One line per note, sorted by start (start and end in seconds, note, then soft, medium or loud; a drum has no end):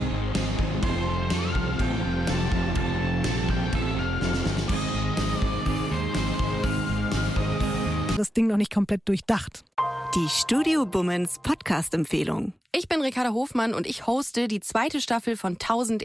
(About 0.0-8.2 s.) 0.00 0.35 G#2 loud
0.00 0.12 D#3 medium
0.00 0.32 G#3 medium
0.00 0.12 C4 loud
0.00 0.79 G#4 medium
0.00 4.66 C5 medium
0.00 0.80 D#5 medium
0.00 0.79 C6 medium
0.08 0.33 G#1 medium
0.08 0.36 G#3 medium
0.08 0.35 D#4 medium
0.08 0.36 G#4 medium
0.12 0.35 D#3 medium
0.12 0.35 C4 medium
0.33 0.57 G#1 medium
0.33 0.82 G#2 medium
0.33 0.61 D#3 medium
0.33 0.81 G#3 medium
0.33 0.61 C4 medium
0.33 0.58 D#4 medium
0.33 0.56 G#4 medium
0.33 snare loud
0.33 crash medium
0.38 0.58 G#3 medium
0.57 0.81 G#1 medium
0.57 0.82 G#3 medium
0.57 0.83 C4 medium
0.57 0.82 D#4 medium
0.57 0.81 G#4 medium
0.57 kick medium
0.62 0.83 D#3 medium
0.82 1.27 F1 loud
0.82 1.31 F2 medium
0.82 1.09 C3 loud
0.82 1.29 F3 loud
0.82 1.08 F3 loud
0.82 1.09 C4 medium
0.82 1.08 F4 loud
0.82 4.66 G4 medium
0.82 1.06 A4 loud
0.82 1.33 C5 medium
0.82 4.66 F5 medium
0.82 4.66 A5 medium
0.82 kick loud
0.82 crash medium
1.06 1.33 F3 medium
1.06 1.31 C4 medium
1.06 1.32 F4 medium
1.06 1.33 A4 medium
1.11 1.32 C3 medium
1.30 1.79 F2 medium
1.30 1.54 F2 loud
1.30 1.57 C3 medium
1.30 1.77 F3 medium
1.30 1.56 F3 medium
1.30 1.57 C4 medium
1.30 1.55 F4 medium
1.30 1.54 A4 medium
1.30 1.82 F5 loud
1.30 snare loud
1.30 crash medium
1.54 1.77 C2 medium
1.54 1.79 C3 medium
1.54 1.81 F3 medium
1.54 1.79 C4 medium
1.54 1.79 F4 medium
1.54 1.80 A4 medium
1.54 kick medium
1.78 2.02 A1 medium
1.78 2.27 F2 medium
1.78 2.06 C3 loud
1.78 2.25 F3 medium
1.78 2.03 F3 loud
1.78 2.05 C4 medium
1.78 2.03 F4 loud
1.78 2.02 A4 loud
1.78 2.30 G5 loud
1.78 kick medium
1.78 crash medium
2.03 2.27 F1 medium
2.03 2.28 F3 medium
2.03 2.27 C4 medium
2.03 2.27 F4 medium
2.03 2.28 A4 medium
2.07 2.28 C3 medium
2.26 2.51 F1 medium
2.26 2.76 F2 medium
2.26 2.54 C3 medium
2.26 2.73 F3 medium
2.26 2.52 F3 medium
2.26 2.53 C4 medium
2.26 2.51 F4 medium
2.26 2.49 A4 medium
2.26 snare loud
2.26 crash medium
2.31 2.77 A5 loud
2.50 2.74 F1 loud
2.50 2.78 F3 medium
2.50 2.75 C4 medium
2.50 2.76 F4 medium
2.50 2.77 A4 medium
2.50 kick medium
2.55 2.77 C3 medium
2.75 3.21 F1 loud
2.75 3.23 F2 medium
2.75 3.02 C3 loud
2.75 3.23 F3 medium
2.75 3.02 C4 medium
2.75 3.00 F4 loud
2.75 2.98 A4 loud
2.75 3.50 A5 loud
2.75 kick loud
2.75 crash medium
2.79 3.00 F3 loud
2.99 3.25 C3 medium
2.99 3.26 F3 medium
2.99 3.25 C4 medium
2.99 3.26 F4 medium
2.99 3.27 A4 medium
3.24 3.69 A#1 loud
3.24 3.72 F2 medium
3.24 3.49 C3 medium
3.24 3.70 F3 medium
3.24 3.47 F3 medium
3.24 3.50 C4 medium
3.24 3.48 F4 medium
3.24 3.46 A4 medium
3.24 snare loud
3.24 crash medium
3.47 3.74 C3 medium
3.47 3.74 F3 medium
3.47 3.72 C4 medium
3.47 3.73 F4 medium
3.47 3.74 A4 medium
3.47 3.75 G5 medium
3.47 kick medium
3.72 3.95 A1 loud
3.72 4.20 F2 loud
3.72 3.98 C3 loud
3.72 4.19 F3 loud
3.72 3.96 F3 loud
3.72 3.99 C4 loud
3.72 3.97 F4 loud
3.72 3.95 A4 loud
3.72 3.98 E5 medium
3.72 kick medium
3.72 crash medium
3.96 4.19 F1 medium
3.96 4.21 C3 medium
3.96 4.22 F3 medium
3.96 4.21 C4 medium
3.96 4.22 F4 medium
3.96 4.23 A4 medium
3.96 4.43 F5 medium
4.21 4.44 F1 medium
4.21 4.68 F2 medium
4.21 4.45 C3 medium
4.21 4.68 F3 medium
4.21 4.43 F3 medium
4.21 4.47 C4 medium
4.21 4.46 F4 medium
4.21 4.44 A4 medium
4.21 snare medium
4.33 snare medium
4.44 4.68 G1 medium
4.44 4.69 C3 medium
4.44 4.68 F3 medium
4.44 4.69 F4 medium
4.44 4.68 A4 medium
4.44 snare medium
4.49 4.70 C4 medium
4.57 snare medium
4.68 4.84 G#1 medium
4.68 5.66 G#2 medium
4.68 5.18 G#2 medium
4.68 5.18 D#3 medium
4.68 4.95 D#3 loud
4.68 4.97 G#3 loud
4.68 4.94 G#3 loud
4.68 4.96 C4 medium
4.68 4.95 D#4 loud
4.68 8.17 G#4 medium
4.68 8.17 C5 medium
4.68 5.36 D#5 medium
4.68 8.17 D#5 medium
4.68 6.62 C6 medium
4.68 kick loud
4.68 crash loud
4.73 4.94 G#4 loud
4.94 5.09 G#1 medium
4.94 5.18 D#3 medium
4.94 5.20 G#3 medium
4.94 5.17 G#3 medium
4.94 5.18 C4 medium
4.94 5.19 D#4 medium
4.94 5.20 G#4 medium
5.17 5.33 G#1 medium
5.17 6.15 G#2 medium
5.17 5.92 D#3 loud
5.17 5.45 G#3 medium
5.17 5.90 G#3 medium
5.17 5.43 C4 medium
5.17 5.43 D#4 medium
5.17 5.42 G#4 medium
5.17 snare loud
5.17 open hi-hat medium
5.36 5.67 D5 medium
5.42 5.57 G#1 medium
5.42 5.66 G#3 medium
5.42 5.68 C4 medium
5.42 5.68 D#4 medium
5.42 5.68 G#4 medium
5.42 kick medium
5.66 5.82 G#1 medium
5.66 6.15 G#2 medium
5.66 6.15 D#3 medium
5.66 5.92 G#3 medium
5.66 5.92 C4 loud
5.66 5.90 D#4 loud
5.66 5.89 G#4 loud
5.66 5.92 D5 medium
5.66 kick medium
5.66 open hi-hat medium
5.90 6.06 D#2 medium
5.90 6.16 D#3 medium
5.90 6.17 G#3 medium
5.90 6.13 G#3 medium
5.90 6.15 C4 medium
5.90 6.15 D#4 medium
5.90 6.16 G#4 medium
5.90 6.13 C5 medium
6.14 6.30 G#1 medium
6.14 6.63 G#2 medium
6.14 6.41 D#3 medium
6.14 6.62 G#3 medium
6.14 6.38 G#3 medium
6.14 6.64 C4 medium
6.14 6.64 D#4 medium
6.14 6.65 G#4 medium
6.14 6.65 C5 medium
6.14 snare loud
6.14 open hi-hat medium
6.39 6.55 G#1 medium
6.39 6.64 D#3 medium
6.39 6.65 G#3 medium
6.39 kick medium
6.62 6.79 G#1 loud
6.62 7.11 G#2 medium
6.62 7.12 D#3 medium
6.62 6.91 D#3 loud
6.62 6.89 G#3 medium
6.62 6.89 C4 medium
6.62 6.87 D#4 medium
6.62 6.86 G#4 medium
6.62 7.37 F5 loud
6.62 8.17 D6 medium
6.62 kick loud
6.62 open hi-hat medium
6.66 6.89 G#3 loud
6.87 7.04 G#1 medium
6.87 7.14 G#3 medium
6.87 7.10 G#3 medium
6.87 7.12 C4 medium
6.87 7.13 D#4 medium
6.87 7.14 G#4 medium
6.92 7.13 D#3 medium
7.11 7.28 G#1 medium
7.11 8.09 G#2 medium
7.11 7.87 D#3 medium
7.11 7.38 G#3 medium
7.11 7.84 G#3 loud
7.11 7.38 C4 medium
7.11 7.36 D#4 medium
7.11 snare loud
7.11 open hi-hat medium
7.15 7.35 G#4 medium
7.36 7.51 G#1 medium
7.36 7.60 G#3 medium
7.36 7.61 C4 medium
7.36 7.61 D#4 medium
7.36 7.62 G#4 medium
7.36 8.17 D#5 medium
7.36 kick medium
7.60 7.76 G#1 medium
7.60 8.09 G#2 medium
7.60 8.09 D#3 medium
7.60 7.87 G#3 loud
7.60 7.87 C4 loud
7.60 7.85 D#4 loud
7.60 7.84 G#4 loud
7.60 kick medium
7.60 open hi-hat medium
7.85 8.00 D#2 medium
7.85 8.10 D#3 medium
7.85 8.11 G#3 medium
7.85 8.08 G#3 medium
7.85 8.10 C4 medium
7.85 8.10 D#4 medium
7.85 8.11 G#4 medium
8.09 8.17 G#1 medium
8.09 8.17 G#2 medium
8.09 8.17 D#3 medium
8.09 8.17 G#3 medium
8.09 8.17 C4 medium
8.09 8.17 D#4 medium
8.09 8.17 G#4 medium
8.09 snare loud
8.09 open hi-hat medium